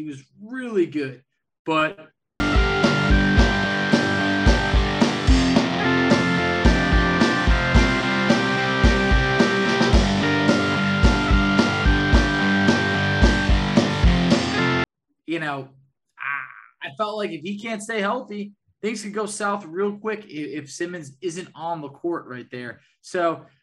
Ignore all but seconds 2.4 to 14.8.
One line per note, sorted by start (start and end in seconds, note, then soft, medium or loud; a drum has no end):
2.40 2.53 G2 loud
2.40 2.54 D3 loud
2.40 2.54 G3 loud
2.40 2.54 F5 medium
2.52 2.81 G2 medium
2.52 2.82 D3 medium
2.52 2.83 G3 loud
2.52 2.56 E5 medium
2.52 kick medium
2.58 3.09 F5 loud
2.82 3.08 G2 medium
2.82 3.09 D3 loud
2.82 3.09 G3 loud
2.82 snare loud
2.82 open hi-hat medium
3.10 3.35 G2 medium
3.10 3.36 D3 loud
3.10 3.37 G3 loud
3.10 4.70 G5 medium
3.10 kick medium
3.37 3.62 G2 loud
3.37 3.63 D3 loud
3.37 3.64 G3 loud
3.37 kick loud
3.37 snare loud
3.37 open hi-hat medium
3.64 3.90 G2 loud
3.64 3.91 D3 medium
3.64 3.91 G3 loud
3.91 4.18 G2 medium
3.91 4.18 D3 medium
3.91 4.18 G3 loud
3.91 snare loud
3.91 open hi-hat medium
4.19 4.45 G2 medium
4.19 4.46 D3 medium
4.19 4.46 G3 medium
4.46 4.73 G2 medium
4.46 4.73 D3 loud
4.46 4.74 G3 loud
4.46 kick loud
4.46 snare loud
4.46 open hi-hat medium
4.73 5.00 G2 medium
4.73 5.00 D3 medium
4.73 5.01 G3 loud
4.73 kick medium
5.00 5.27 G2 medium
5.00 5.27 D3 medium
5.00 5.27 G3 loud
5.00 snare loud
5.00 open hi-hat medium
5.27 5.55 F2 loud
5.27 5.55 C3 loud
5.27 5.56 F3 loud
5.27 kick loud
5.27 crash loud
5.56 5.83 F2 loud
5.56 5.84 C3 loud
5.56 5.84 F3 loud
5.56 snare loud
5.80 5.83 G#4 medium
5.84 6.11 F2 medium
5.84 6.11 C3 loud
5.84 6.12 F3 loud
5.84 6.09 F4 medium
5.84 6.10 A4 loud
6.10 6.38 F2 medium
6.10 6.38 C3 medium
6.10 6.38 F3 medium
6.10 6.36 F4 medium
6.10 6.36 A4 loud
6.10 snare loud
6.10 open hi-hat medium
6.37 6.64 F2 medium
6.37 6.65 C3 medium
6.37 6.65 F3 medium
6.37 6.63 F4 medium
6.37 6.64 A4 loud
6.64 6.91 F2 loud
6.64 6.91 C3 loud
6.64 6.92 F3 loud
6.64 6.90 D4 medium
6.64 6.92 G4 medium
6.64 kick loud
6.64 snare loud
6.64 open hi-hat medium
6.92 7.20 F2 medium
6.92 7.20 C3 medium
6.92 7.21 F3 loud
6.92 7.18 D4 medium
6.92 7.19 G4 medium
6.92 kick medium
7.20 7.46 F2 medium
7.20 7.47 C3 medium
7.20 7.48 F3 medium
7.20 7.45 D4 medium
7.20 7.46 G4 medium
7.20 snare loud
7.20 open hi-hat medium
7.47 7.73 F2 medium
7.47 7.73 C3 loud
7.47 7.74 F3 loud
7.47 7.73 C4 medium
7.47 7.74 F4 medium
7.47 kick medium
7.74 8.01 C3 loud
7.74 8.02 G3 loud
7.74 8.00 C4 medium
7.74 8.02 C4 loud
7.74 8.01 F4 loud
7.74 kick loud
7.74 snare loud
7.74 open hi-hat medium
8.02 8.28 C3 loud
8.02 8.29 G3 loud
8.02 8.29 C4 loud
8.02 8.28 C4 medium
8.02 8.29 F4 medium
8.28 8.55 C3 medium
8.28 8.57 G3 medium
8.28 8.56 C4 medium
8.28 9.89 G4 loud
8.28 snare loud
8.28 open hi-hat medium
8.56 8.82 C3 medium
8.56 8.84 G3 medium
8.56 8.83 C4 loud
8.83 9.10 C3 medium
8.83 9.12 G3 loud
8.83 9.11 C4 loud
8.83 kick loud
8.83 snare loud
8.83 open hi-hat medium
9.11 9.37 C3 medium
9.11 9.39 G3 loud
9.11 9.38 C4 loud
9.11 kick medium
9.38 9.64 C3 medium
9.38 9.66 G3 medium
9.38 9.65 C4 loud
9.38 snare loud
9.38 open hi-hat medium
9.65 9.91 C3 medium
9.65 9.94 G3 loud
9.65 9.92 C4 medium
9.65 snare medium
9.81 snare loud
9.93 10.20 G2 medium
9.93 10.20 D3 loud
9.93 10.22 G3 loud
9.93 kick loud
9.93 snare loud
9.93 open hi-hat medium
9.93 crash loud
10.21 10.48 G2 loud
10.21 10.48 D3 loud
10.21 10.49 G3 loud
10.21 10.48 A#4 loud
10.48 10.75 G2 medium
10.48 10.76 D3 medium
10.48 10.76 G3 loud
10.48 11.28 F5 medium
10.48 snare loud
10.48 open hi-hat medium
10.76 11.02 G2 medium
10.76 11.03 D3 medium
10.76 11.04 G3 loud
11.03 11.31 G2 medium
11.03 11.32 D3 medium
11.03 11.32 G3 loud
11.03 kick loud
11.03 snare loud
11.03 open hi-hat medium
11.28 11.31 E5 medium
11.28 kick medium
11.32 11.58 G2 medium
11.32 11.58 D3 medium
11.32 11.59 G3 loud
11.32 11.85 F5 loud
11.58 11.84 G2 medium
11.58 11.85 D3 loud
11.58 11.85 G3 loud
11.58 snare loud
11.58 open hi-hat medium
11.85 12.11 G2 medium
11.85 12.12 D3 medium
11.85 12.13 G3 loud
11.85 13.45 G5 medium
11.85 kick medium
12.13 12.39 G2 loud
12.13 12.40 D3 loud
12.13 12.40 G3 loud
12.13 kick loud
12.13 snare loud
12.13 open hi-hat medium
12.40 12.66 G2 loud
12.40 12.67 D3 medium
12.40 12.67 G3 loud
12.67 12.93 G2 medium
12.67 12.94 D3 medium
12.67 12.94 G3 medium
12.67 snare loud
12.67 open hi-hat medium
12.94 13.21 G2 medium
12.94 13.21 D3 loud
12.94 13.22 G3 medium
13.22 13.48 G2 medium
13.22 13.48 D3 loud
13.22 13.49 G3 loud
13.22 kick loud
13.22 snare loud
13.22 open hi-hat medium
13.49 13.76 G2 medium
13.49 13.77 D3 loud
13.49 13.77 G3 loud
13.49 kick medium
13.76 14.03 G2 medium
13.76 14.03 D3 loud
13.76 14.03 G3 loud
13.76 snare loud
13.76 open hi-hat medium
14.03 14.30 F2 loud
14.03 14.30 C3 loud
14.03 14.31 F3 loud
14.03 kick loud
14.30 14.57 F2 loud
14.30 14.58 C3 loud
14.30 14.58 F3 loud
14.30 snare loud
14.30 crash loud
14.54 14.57 G#4 medium
14.58 14.84 F2 medium
14.58 14.84 C3 medium
14.58 14.84 F3 loud
14.58 14.84 F4 medium
14.58 14.84 A4 medium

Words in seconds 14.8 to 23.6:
you know, I, I felt like if he can't stay healthy, things could go south real quick if, if Simmons isn't on the court right there. So